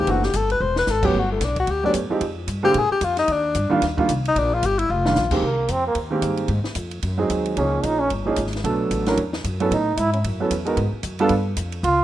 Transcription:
0.00 tenor saxophone G4
0.07 upright bass F#1, grand piano E3 A3 C4 D4 F#4, tenor saxophone F#4, ride
0.23 tenor saxophone G4, snare
0.33 upright bass G1, tenor saxophone A4, kick, hi-hat pedal, ride
0.50 tenor saxophone B4, ride
0.60 upright bass E1, tenor saxophone C5
0.76 tenor saxophone B4, snare
0.87 upright bass G#1, tenor saxophone A4, snare, hi-hat pedal
1.03 grand piano F#3 A3 B3 C#4 G4, tenor saxophone G4, kick, crash
1.14 upright bass G1, kick
1.19 tenor saxophone F#4
1.32 tenor saxophone A3
1.40 upright bass B1, tenor saxophone D4, kick, snare, hi-hat pedal, ride
1.56 tenor saxophone F#4, kick, ride
1.67 upright bass D2, tenor saxophone G4, kick, ride
1.84 grand piano F#3 A3 B3 C#4 G4, tenor saxophone D4
1.94 upright bass F#2, kick, hi-hat pedal, ride
2.10 grand piano F3 G#3 C4 D#4 G4, muted upright bass stroke
2.21 upright bass F2, kick, ride
2.47 upright bass G2, kick, hi-hat pedal, ride
2.63 grand piano D3 G#3 A#3 C4 G4, tenor saxophone G4
2.74 upright bass A#2, tenor saxophone G#4, kick, ride
2.90 tenor saxophone G4, muted upright bass stroke
3.01 upright bass F2, tenor saxophone F4, kick, hi-hat pedal, ride
3.17 tenor saxophone D#4, snare, ride
3.28 upright bass D#2, kick, ride
3.32 tenor saxophone D4
3.55 upright bass G2, kick, hi-hat pedal, ride
3.70 grand piano D#3 G3 A#3 D4 F4, muted upright bass stroke
3.82 upright bass D#2, kick, snare, ride
3.97 grand piano D#3 G3 A#3 D4 F4, kick
4.09 upright bass C2, kick, hi-hat pedal, ride
4.25 tenor saxophone D#4, ride
4.36 upright bass A#1, tenor saxophone D4, kick, ride
4.54 tenor saxophone F4
4.63 upright bass G1, tenor saxophone G4, kick, hi-hat pedal, ride
4.78 tenor saxophone E4, ride
4.90 upright bass F1, tenor saxophone F4
5.05 grand piano D#3 G3 A#3 D4 F4, snare
5.15 upright bass A#1, snare, hi-hat pedal
5.31 grand piano D#3 G#3 A#3 C4 G4, kick, crash
5.42 upright bass C2, trombone A#3, kick
5.68 upright bass F2, trombone C4, kick, hi-hat pedal, ride
5.87 trombone A#3
5.95 upright bass D#2, kick, ride
6.11 grand piano D#3 G#3 A#3 C4 G4
6.22 upright bass G2, kick, hi-hat pedal, ride
6.37 ride
6.48 upright bass G#2, kick, ride
6.64 muted upright bass stroke, snare
6.75 upright bass F2, kick, hi-hat pedal, ride
6.91 ride
7.03 upright bass F#2, kick, ride
7.18 grand piano F#3 G#3 C4 D#4 G#4
7.30 upright bass D#2, kick, hi-hat pedal, ride
7.46 ride
7.57 upright bass C#2, grand piano F3 A#3 C#4 D#4 G#4, trombone C#4, kick, ride
7.83 upright bass A#1, trombone D#4, kick, hi-hat pedal, ride
7.99 trombone C#4
8.10 upright bass G1, kick, ride
8.26 grand piano F3 A#3 C#4 D#4 G#4
8.36 upright bass G#1, kick, hi-hat pedal, ride
8.47 snare
8.53 snare, ride
8.64 upright bass B1, grand piano F#3 A3 B3 D4 A4, kick, ride
8.91 upright bass A1, kick, hi-hat pedal, ride
9.06 grand piano F#3 C#4 D4 E4 A#4, snare, ride
9.17 upright bass E2, kick, ride
9.33 snare
9.44 upright bass F#2, kick, hi-hat pedal, ride
9.60 grand piano F#3 B3 C#4 E4 A4, ride
9.71 upright bass A2, trombone D#4, kick, ride
9.97 upright bass G#2, trombone E4, kick, hi-hat pedal, ride
10.13 trombone C#4, ride
10.24 upright bass F#2, kick, ride
10.40 grand piano F#3 B3 C#4 E4 A4
10.51 upright bass E2, kick, hi-hat pedal, ride
10.65 grand piano G#3 B3 D#4 F#4 A#4, ride
10.77 upright bass G#2, kick, ride
10.93 muted upright bass stroke
11.03 upright bass F#2, kick, hi-hat pedal, ride
11.19 grand piano G3 B3 D4 F4 A4, ride
11.29 upright bass G2, kick, ride
11.57 upright bass F2, kick, hi-hat pedal, ride
11.72 ride
11.83 upright bass C#2, trombone F4, kick, ride

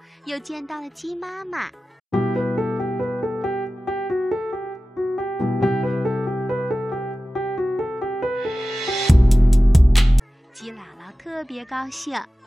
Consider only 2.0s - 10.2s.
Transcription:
2.12 felt piano B2 G3 E4 G4, grand piano G4
2.36 grand piano B4
2.58 grand piano A4
2.80 grand piano G4
3.00 grand piano B4
3.23 grand piano A4
3.44 grand piano G4
3.87 grand piano G4
4.10 grand piano F#4
4.31 grand piano A4
4.53 grand piano G4
4.97 grand piano F#4
5.18 grand piano G4
5.39 felt piano B2 G3 E4 G4
5.61 felt piano C3 G3 E4 G4, grand piano G4
5.83 grand piano B4
6.05 grand piano A4
6.27 grand piano G4
6.49 grand piano B4
6.71 grand piano A4
6.92 grand piano G4
7.35 grand piano G4
7.58 grand piano F#4
7.79 grand piano A4
8.01 grand piano G4
8.22 grand piano B4, reverse cymbal
8.45 grand piano A4
8.88 grand piano G4
9.09 808-style bass E1, felt piano B2 G3 E4 G4, kick, closed hi-hat, impact
9.31 closed hi-hat
9.53 closed hi-hat
9.75 808-style bass E1, kick, closed hi-hat
9.97 clap, closed hi-hat

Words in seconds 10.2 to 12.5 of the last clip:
鸡姥姥特别高兴，